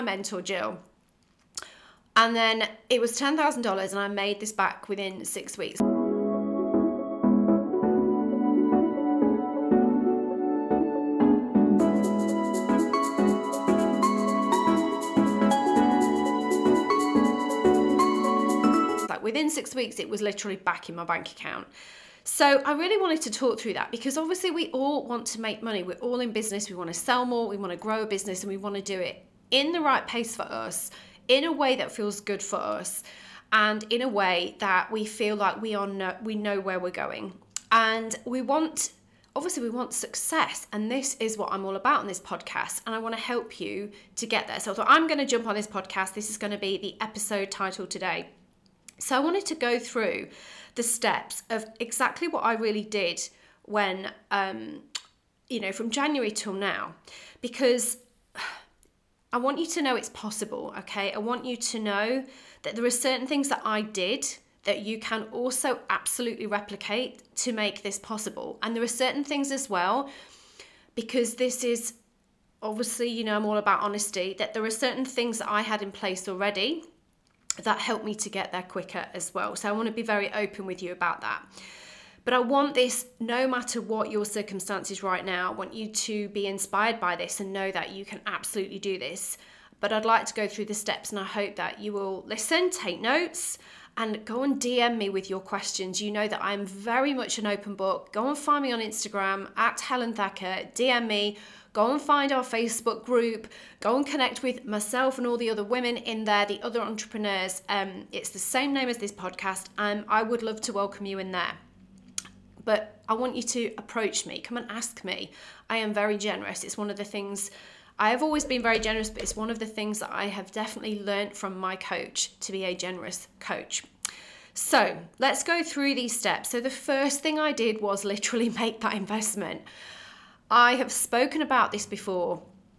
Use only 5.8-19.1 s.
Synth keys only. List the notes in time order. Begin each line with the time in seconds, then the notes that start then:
5.84 G#3 B3 C#4 E4
6.74 G#3 B3 C#4 E4
7.23 G#3 B3 C#4 E4
7.48 G#3 B3 C#4 E4
7.82 A3 B3 D4 F#4
8.72 A3 B3 D4 F#4
9.22 A3 B3 D4 G#4
9.71 A3 B3 D4 F#4
9.81 A3 B3 D4 F#4
10.70 A3 B3 D4 F#4
11.20 A3 B3 D4 G#4
11.55 A3 B3 D4 F#4
11.79 G#3 B3 C#4 E4
12.69 G#3 B3 C#4 E4
13.18 G#3 B3 C#4 F#4
13.68 G#3 B3 C#4 E4
13.78 G#3 B3 C#4 E4
14.67 G#3 B3 C#4 E4
15.16 G#3 B3 C#4 E4
15.41 G#3 B3 C#4 E4
15.76 A3 B3 D4 F#4
16.65 A3 B3 D4 F#4
17.15 A3 B3 D4 G#4
17.64 A3 B3 D4 F#4
17.74 A3 B3 D4 F#4
18.64 A3 B3 D4 F#4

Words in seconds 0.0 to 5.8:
mentor Jill and then it was $10,000 and I made this back within six weeks.